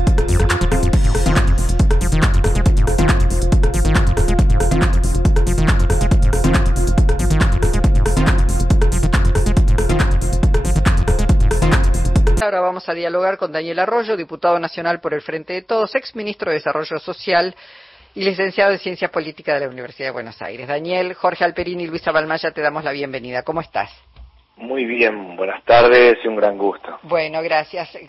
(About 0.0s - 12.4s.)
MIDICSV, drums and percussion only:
0, 0, Header, 1, 2, 480
1, 0, Start_track
1, 0, Key_signature, -4, "minor"
1, 0, Tempo, 431655
1, 1037, Time_signature, 4, 2, 24, 8
1, 13795, End_track
2, 0, Start_track
2, 0, Title_t, "Drums"
2, 77, Note_on_c, 9, 42, 84
2, 78, Note_on_c, 9, 36, 115
2, 188, Note_off_c, 9, 42, 0
2, 189, Note_off_c, 9, 36, 0
2, 201, Note_on_c, 9, 37, 102
2, 201, Note_on_c, 9, 42, 55
2, 312, Note_off_c, 9, 37, 0
2, 312, Note_off_c, 9, 42, 0
2, 317, Note_on_c, 9, 46, 99
2, 428, Note_off_c, 9, 46, 0
2, 440, Note_on_c, 9, 37, 86
2, 440, Note_on_c, 9, 42, 55
2, 551, Note_off_c, 9, 37, 0
2, 551, Note_off_c, 9, 42, 0
2, 555, Note_on_c, 9, 39, 127
2, 555, Note_on_c, 9, 42, 82
2, 666, Note_off_c, 9, 39, 0
2, 666, Note_off_c, 9, 42, 0
2, 680, Note_on_c, 9, 42, 54
2, 792, Note_off_c, 9, 42, 0
2, 796, Note_on_c, 9, 37, 98
2, 796, Note_on_c, 9, 46, 91
2, 908, Note_off_c, 9, 37, 0
2, 908, Note_off_c, 9, 46, 0
2, 921, Note_on_c, 9, 42, 54
2, 1032, Note_off_c, 9, 42, 0
2, 1037, Note_on_c, 9, 42, 83
2, 1037, Note_on_c, 9, 49, 79
2, 1038, Note_on_c, 9, 36, 123
2, 1148, Note_off_c, 9, 42, 0
2, 1148, Note_off_c, 9, 49, 0
2, 1149, Note_off_c, 9, 36, 0
2, 1160, Note_on_c, 9, 42, 55
2, 1271, Note_off_c, 9, 42, 0
2, 1276, Note_on_c, 9, 37, 94
2, 1276, Note_on_c, 9, 46, 112
2, 1387, Note_off_c, 9, 37, 0
2, 1387, Note_off_c, 9, 46, 0
2, 1400, Note_on_c, 9, 42, 57
2, 1511, Note_off_c, 9, 42, 0
2, 1516, Note_on_c, 9, 39, 127
2, 1516, Note_on_c, 9, 42, 88
2, 1518, Note_on_c, 9, 36, 120
2, 1628, Note_off_c, 9, 39, 0
2, 1628, Note_off_c, 9, 42, 0
2, 1629, Note_off_c, 9, 36, 0
2, 1639, Note_on_c, 9, 42, 59
2, 1750, Note_off_c, 9, 42, 0
2, 1756, Note_on_c, 9, 46, 96
2, 1867, Note_off_c, 9, 46, 0
2, 1879, Note_on_c, 9, 42, 54
2, 1990, Note_off_c, 9, 42, 0
2, 1995, Note_on_c, 9, 42, 88
2, 1997, Note_on_c, 9, 36, 121
2, 2106, Note_off_c, 9, 42, 0
2, 2109, Note_off_c, 9, 36, 0
2, 2119, Note_on_c, 9, 37, 96
2, 2119, Note_on_c, 9, 42, 57
2, 2231, Note_off_c, 9, 37, 0
2, 2231, Note_off_c, 9, 42, 0
2, 2235, Note_on_c, 9, 46, 112
2, 2346, Note_off_c, 9, 46, 0
2, 2358, Note_on_c, 9, 42, 58
2, 2469, Note_off_c, 9, 42, 0
2, 2475, Note_on_c, 9, 39, 125
2, 2475, Note_on_c, 9, 42, 85
2, 2477, Note_on_c, 9, 36, 119
2, 2587, Note_off_c, 9, 39, 0
2, 2587, Note_off_c, 9, 42, 0
2, 2588, Note_off_c, 9, 36, 0
2, 2599, Note_on_c, 9, 42, 58
2, 2710, Note_off_c, 9, 42, 0
2, 2715, Note_on_c, 9, 37, 95
2, 2715, Note_on_c, 9, 46, 92
2, 2826, Note_off_c, 9, 37, 0
2, 2826, Note_off_c, 9, 46, 0
2, 2838, Note_on_c, 9, 42, 56
2, 2949, Note_off_c, 9, 42, 0
2, 2955, Note_on_c, 9, 42, 82
2, 2957, Note_on_c, 9, 36, 127
2, 3066, Note_off_c, 9, 42, 0
2, 3068, Note_off_c, 9, 36, 0
2, 3078, Note_on_c, 9, 42, 57
2, 3189, Note_off_c, 9, 42, 0
2, 3195, Note_on_c, 9, 37, 88
2, 3195, Note_on_c, 9, 46, 112
2, 3306, Note_off_c, 9, 37, 0
2, 3306, Note_off_c, 9, 46, 0
2, 3319, Note_on_c, 9, 42, 58
2, 3430, Note_off_c, 9, 42, 0
2, 3435, Note_on_c, 9, 39, 127
2, 3435, Note_on_c, 9, 42, 86
2, 3437, Note_on_c, 9, 36, 127
2, 3546, Note_off_c, 9, 39, 0
2, 3546, Note_off_c, 9, 42, 0
2, 3549, Note_off_c, 9, 36, 0
2, 3558, Note_on_c, 9, 42, 58
2, 3669, Note_off_c, 9, 42, 0
2, 3675, Note_on_c, 9, 46, 100
2, 3786, Note_off_c, 9, 46, 0
2, 3799, Note_on_c, 9, 42, 55
2, 3910, Note_off_c, 9, 42, 0
2, 3916, Note_on_c, 9, 42, 91
2, 3918, Note_on_c, 9, 36, 127
2, 4027, Note_off_c, 9, 42, 0
2, 4029, Note_off_c, 9, 36, 0
2, 4041, Note_on_c, 9, 37, 93
2, 4041, Note_on_c, 9, 42, 58
2, 4152, Note_off_c, 9, 37, 0
2, 4152, Note_off_c, 9, 42, 0
2, 4156, Note_on_c, 9, 46, 115
2, 4268, Note_off_c, 9, 46, 0
2, 4281, Note_on_c, 9, 42, 58
2, 4392, Note_off_c, 9, 42, 0
2, 4398, Note_on_c, 9, 36, 125
2, 4398, Note_on_c, 9, 39, 122
2, 4398, Note_on_c, 9, 42, 87
2, 4509, Note_off_c, 9, 39, 0
2, 4509, Note_off_c, 9, 42, 0
2, 4510, Note_off_c, 9, 36, 0
2, 4522, Note_on_c, 9, 42, 55
2, 4634, Note_off_c, 9, 42, 0
2, 4638, Note_on_c, 9, 37, 88
2, 4638, Note_on_c, 9, 46, 99
2, 4749, Note_off_c, 9, 37, 0
2, 4749, Note_off_c, 9, 46, 0
2, 4762, Note_on_c, 9, 42, 55
2, 4873, Note_off_c, 9, 42, 0
2, 4879, Note_on_c, 9, 36, 127
2, 4879, Note_on_c, 9, 42, 80
2, 4990, Note_off_c, 9, 36, 0
2, 4990, Note_off_c, 9, 42, 0
2, 5002, Note_on_c, 9, 42, 57
2, 5113, Note_off_c, 9, 42, 0
2, 5118, Note_on_c, 9, 37, 90
2, 5118, Note_on_c, 9, 46, 114
2, 5230, Note_off_c, 9, 37, 0
2, 5230, Note_off_c, 9, 46, 0
2, 5242, Note_on_c, 9, 42, 56
2, 5353, Note_off_c, 9, 42, 0
2, 5359, Note_on_c, 9, 36, 127
2, 5359, Note_on_c, 9, 39, 119
2, 5359, Note_on_c, 9, 42, 84
2, 5470, Note_off_c, 9, 36, 0
2, 5470, Note_off_c, 9, 39, 0
2, 5470, Note_off_c, 9, 42, 0
2, 5482, Note_on_c, 9, 42, 59
2, 5594, Note_off_c, 9, 42, 0
2, 5600, Note_on_c, 9, 46, 99
2, 5711, Note_off_c, 9, 46, 0
2, 5724, Note_on_c, 9, 42, 56
2, 5835, Note_off_c, 9, 42, 0
2, 5839, Note_on_c, 9, 36, 127
2, 5839, Note_on_c, 9, 42, 88
2, 5950, Note_off_c, 9, 36, 0
2, 5950, Note_off_c, 9, 42, 0
2, 5963, Note_on_c, 9, 37, 91
2, 5963, Note_on_c, 9, 42, 56
2, 6075, Note_off_c, 9, 37, 0
2, 6075, Note_off_c, 9, 42, 0
2, 6080, Note_on_c, 9, 46, 113
2, 6191, Note_off_c, 9, 46, 0
2, 6203, Note_on_c, 9, 42, 57
2, 6315, Note_off_c, 9, 42, 0
2, 6319, Note_on_c, 9, 36, 125
2, 6319, Note_on_c, 9, 39, 120
2, 6319, Note_on_c, 9, 42, 82
2, 6430, Note_off_c, 9, 36, 0
2, 6430, Note_off_c, 9, 39, 0
2, 6430, Note_off_c, 9, 42, 0
2, 6444, Note_on_c, 9, 42, 58
2, 6555, Note_off_c, 9, 42, 0
2, 6559, Note_on_c, 9, 37, 91
2, 6559, Note_on_c, 9, 46, 100
2, 6670, Note_off_c, 9, 37, 0
2, 6670, Note_off_c, 9, 46, 0
2, 6682, Note_on_c, 9, 42, 54
2, 6794, Note_off_c, 9, 42, 0
2, 6798, Note_on_c, 9, 42, 76
2, 6799, Note_on_c, 9, 36, 127
2, 6910, Note_off_c, 9, 36, 0
2, 6910, Note_off_c, 9, 42, 0
2, 6922, Note_on_c, 9, 42, 54
2, 7033, Note_off_c, 9, 42, 0
2, 7038, Note_on_c, 9, 37, 90
2, 7038, Note_on_c, 9, 46, 113
2, 7149, Note_off_c, 9, 37, 0
2, 7149, Note_off_c, 9, 46, 0
2, 7162, Note_on_c, 9, 42, 52
2, 7273, Note_off_c, 9, 42, 0
2, 7278, Note_on_c, 9, 39, 120
2, 7278, Note_on_c, 9, 42, 82
2, 7279, Note_on_c, 9, 36, 125
2, 7389, Note_off_c, 9, 39, 0
2, 7389, Note_off_c, 9, 42, 0
2, 7390, Note_off_c, 9, 36, 0
2, 7402, Note_on_c, 9, 42, 55
2, 7513, Note_off_c, 9, 42, 0
2, 7519, Note_on_c, 9, 46, 102
2, 7630, Note_off_c, 9, 46, 0
2, 7643, Note_on_c, 9, 42, 50
2, 7754, Note_off_c, 9, 42, 0
2, 7759, Note_on_c, 9, 36, 127
2, 7759, Note_on_c, 9, 42, 85
2, 7870, Note_off_c, 9, 36, 0
2, 7870, Note_off_c, 9, 42, 0
2, 7883, Note_on_c, 9, 37, 92
2, 7883, Note_on_c, 9, 42, 53
2, 7994, Note_off_c, 9, 37, 0
2, 7994, Note_off_c, 9, 42, 0
2, 7998, Note_on_c, 9, 46, 110
2, 8110, Note_off_c, 9, 46, 0
2, 8123, Note_on_c, 9, 42, 53
2, 8234, Note_off_c, 9, 42, 0
2, 8239, Note_on_c, 9, 36, 121
2, 8239, Note_on_c, 9, 39, 114
2, 8239, Note_on_c, 9, 42, 80
2, 8350, Note_off_c, 9, 36, 0
2, 8351, Note_off_c, 9, 39, 0
2, 8351, Note_off_c, 9, 42, 0
2, 8362, Note_on_c, 9, 42, 52
2, 8474, Note_off_c, 9, 42, 0
2, 8479, Note_on_c, 9, 37, 94
2, 8479, Note_on_c, 9, 46, 95
2, 8591, Note_off_c, 9, 37, 0
2, 8591, Note_off_c, 9, 46, 0
2, 8601, Note_on_c, 9, 42, 53
2, 8713, Note_off_c, 9, 42, 0
2, 8718, Note_on_c, 9, 42, 77
2, 8719, Note_on_c, 9, 36, 126
2, 8829, Note_off_c, 9, 42, 0
2, 8830, Note_off_c, 9, 36, 0
2, 8842, Note_on_c, 9, 42, 49
2, 8953, Note_off_c, 9, 42, 0
2, 8959, Note_on_c, 9, 37, 97
2, 8959, Note_on_c, 9, 46, 106
2, 9070, Note_off_c, 9, 37, 0
2, 9070, Note_off_c, 9, 46, 0
2, 9082, Note_on_c, 9, 42, 52
2, 9193, Note_off_c, 9, 42, 0
2, 9199, Note_on_c, 9, 36, 118
2, 9199, Note_on_c, 9, 39, 115
2, 9199, Note_on_c, 9, 42, 76
2, 9310, Note_off_c, 9, 36, 0
2, 9310, Note_off_c, 9, 39, 0
2, 9310, Note_off_c, 9, 42, 0
2, 9323, Note_on_c, 9, 42, 52
2, 9434, Note_off_c, 9, 42, 0
2, 9439, Note_on_c, 9, 46, 95
2, 9550, Note_off_c, 9, 46, 0
2, 9562, Note_on_c, 9, 42, 51
2, 9674, Note_off_c, 9, 42, 0
2, 9678, Note_on_c, 9, 42, 77
2, 9680, Note_on_c, 9, 36, 124
2, 9789, Note_off_c, 9, 42, 0
2, 9791, Note_off_c, 9, 36, 0
2, 9803, Note_on_c, 9, 37, 100
2, 9803, Note_on_c, 9, 42, 53
2, 9914, Note_off_c, 9, 37, 0
2, 9914, Note_off_c, 9, 42, 0
2, 9918, Note_on_c, 9, 46, 111
2, 10030, Note_off_c, 9, 46, 0
2, 10044, Note_on_c, 9, 42, 50
2, 10155, Note_off_c, 9, 42, 0
2, 10159, Note_on_c, 9, 39, 120
2, 10159, Note_on_c, 9, 42, 75
2, 10160, Note_on_c, 9, 36, 122
2, 10270, Note_off_c, 9, 39, 0
2, 10270, Note_off_c, 9, 42, 0
2, 10271, Note_off_c, 9, 36, 0
2, 10283, Note_on_c, 9, 42, 53
2, 10395, Note_off_c, 9, 42, 0
2, 10399, Note_on_c, 9, 37, 93
2, 10399, Note_on_c, 9, 46, 92
2, 10510, Note_off_c, 9, 37, 0
2, 10510, Note_off_c, 9, 46, 0
2, 10522, Note_on_c, 9, 42, 51
2, 10633, Note_off_c, 9, 42, 0
2, 10638, Note_on_c, 9, 42, 74
2, 10639, Note_on_c, 9, 36, 120
2, 10750, Note_off_c, 9, 42, 0
2, 10751, Note_off_c, 9, 36, 0
2, 10763, Note_on_c, 9, 42, 49
2, 10874, Note_off_c, 9, 42, 0
2, 10878, Note_on_c, 9, 37, 101
2, 10878, Note_on_c, 9, 46, 101
2, 10990, Note_off_c, 9, 37, 0
2, 10990, Note_off_c, 9, 46, 0
2, 11003, Note_on_c, 9, 42, 50
2, 11114, Note_off_c, 9, 42, 0
2, 11118, Note_on_c, 9, 39, 119
2, 11118, Note_on_c, 9, 42, 82
2, 11119, Note_on_c, 9, 36, 119
2, 11229, Note_off_c, 9, 39, 0
2, 11229, Note_off_c, 9, 42, 0
2, 11230, Note_off_c, 9, 36, 0
2, 11244, Note_on_c, 9, 42, 52
2, 11355, Note_off_c, 9, 42, 0
2, 11359, Note_on_c, 9, 46, 90
2, 11471, Note_off_c, 9, 46, 0
2, 11484, Note_on_c, 9, 42, 51
2, 11595, Note_off_c, 9, 42, 0
2, 11599, Note_on_c, 9, 36, 119
2, 11600, Note_on_c, 9, 42, 79
2, 11710, Note_off_c, 9, 36, 0
2, 11711, Note_off_c, 9, 42, 0
2, 11724, Note_on_c, 9, 37, 100
2, 11724, Note_on_c, 9, 42, 53
2, 11835, Note_off_c, 9, 37, 0
2, 11835, Note_off_c, 9, 42, 0
2, 11840, Note_on_c, 9, 46, 103
2, 11951, Note_off_c, 9, 46, 0
2, 11964, Note_on_c, 9, 42, 50
2, 12075, Note_off_c, 9, 42, 0
2, 12078, Note_on_c, 9, 36, 121
2, 12078, Note_on_c, 9, 39, 123
2, 12078, Note_on_c, 9, 42, 78
2, 12189, Note_off_c, 9, 39, 0
2, 12189, Note_off_c, 9, 42, 0
2, 12190, Note_off_c, 9, 36, 0
2, 12201, Note_on_c, 9, 42, 54
2, 12313, Note_off_c, 9, 42, 0
2, 12318, Note_on_c, 9, 37, 99
2, 12318, Note_on_c, 9, 46, 88
2, 12429, Note_off_c, 9, 37, 0
2, 12429, Note_off_c, 9, 46, 0
2, 12440, Note_on_c, 9, 42, 51
2, 12552, Note_off_c, 9, 42, 0
2, 12557, Note_on_c, 9, 42, 78
2, 12558, Note_on_c, 9, 36, 117
2, 12668, Note_off_c, 9, 42, 0
2, 12669, Note_off_c, 9, 36, 0
2, 12681, Note_on_c, 9, 42, 53
2, 12792, Note_off_c, 9, 42, 0
2, 12798, Note_on_c, 9, 37, 101
2, 12798, Note_on_c, 9, 46, 107
2, 12910, Note_off_c, 9, 37, 0
2, 12910, Note_off_c, 9, 46, 0
2, 12922, Note_on_c, 9, 42, 52
2, 13033, Note_off_c, 9, 42, 0
2, 13038, Note_on_c, 9, 36, 116
2, 13038, Note_on_c, 9, 39, 127
2, 13038, Note_on_c, 9, 42, 79
2, 13149, Note_off_c, 9, 36, 0
2, 13149, Note_off_c, 9, 39, 0
2, 13149, Note_off_c, 9, 42, 0
2, 13161, Note_on_c, 9, 42, 55
2, 13272, Note_off_c, 9, 42, 0
2, 13278, Note_on_c, 9, 46, 90
2, 13389, Note_off_c, 9, 46, 0
2, 13401, Note_on_c, 9, 42, 50
2, 13512, Note_off_c, 9, 42, 0
2, 13518, Note_on_c, 9, 36, 117
2, 13518, Note_on_c, 9, 42, 82
2, 13629, Note_off_c, 9, 36, 0
2, 13629, Note_off_c, 9, 42, 0
2, 13642, Note_on_c, 9, 37, 101
2, 13642, Note_on_c, 9, 42, 52
2, 13753, Note_off_c, 9, 37, 0
2, 13753, Note_off_c, 9, 42, 0
2, 13758, Note_on_c, 9, 46, 102
2, 13795, Note_off_c, 9, 46, 0
2, 13795, End_track
0, 0, End_of_file